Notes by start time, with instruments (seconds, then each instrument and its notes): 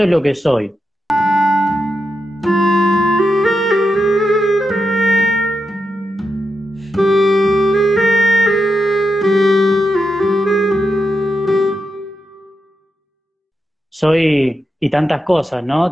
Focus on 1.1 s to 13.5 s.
Already playing: clarinet D4
1.18 upright bass G2
1.67 upright bass D2
2.43 upright bass G2, clarinet F4
2.93 upright bass D2
3.19 clarinet G4
3.43 upright bass G2, clarinet A#4
3.71 clarinet G4
3.93 upright bass D2, clarinet G#4
4.60 clarinet C5
4.69 upright bass G2, clarinet A#4
5.19 upright bass D2
5.68 upright bass G2
6.19 upright bass D2
6.94 upright bass G2, clarinet G4
7.44 upright bass D2
7.73 clarinet G#4
7.95 upright bass G2, clarinet A#4
8.46 upright bass D2, clarinet G#4
9.21 upright bass G2, clarinet G4
9.71 upright bass D2
9.95 clarinet F4
10.20 upright bass G2, clarinet G4
10.46 clarinet G#4
10.71 upright bass D2, clarinet G4
11.47 upright bass G1, clarinet G4